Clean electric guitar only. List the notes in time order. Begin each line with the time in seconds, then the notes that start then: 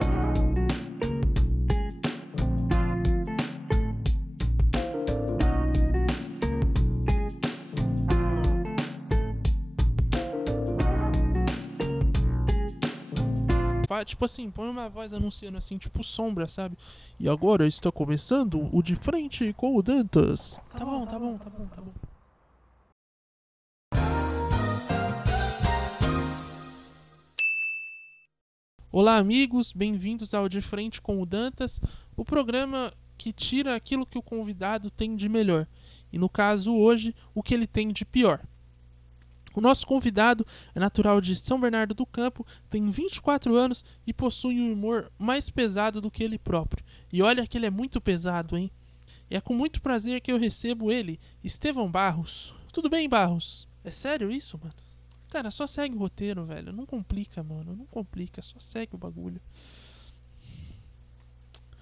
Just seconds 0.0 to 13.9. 0.01 D#4 D#5
0.56 F#3 F#4
1.02 A#3 A#4
1.70 G#3 G#4
2.71 F3 F4
3.27 A3 A4
3.70 A3 A4
5.40 D#4 D#5
5.94 F#3 F#4
6.42 A#3 A#4
7.08 G#3 G#4
8.11 F3 F4
8.65 A3 A4
9.12 A3 A4
10.80 D#4 D#5
11.35 F#3 F#4
11.80 A#3 A#4
12.49 G#3 G#4
13.50 F3 F4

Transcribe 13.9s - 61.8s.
tipo assim, põe uma voz anunciando assim, tipo sombra, sabe? E agora está começando o de frente com o Dantas. Tá, tá bom, tá bom, tá bom, tá bom. Olá, amigos, bem-vindos ao De Frente com o Dantas, o programa que tira aquilo que o convidado tem de melhor e no caso hoje, o que ele tem de pior. O nosso convidado é natural de São Bernardo do Campo, tem 24 anos e possui um humor mais pesado do que ele próprio. E olha que ele é muito pesado, hein? E é com muito prazer que eu recebo ele, Estevão Barros. Tudo bem, Barros? É sério isso, mano? Cara, só segue o roteiro, velho. Não complica, mano. Não complica, só segue o bagulho.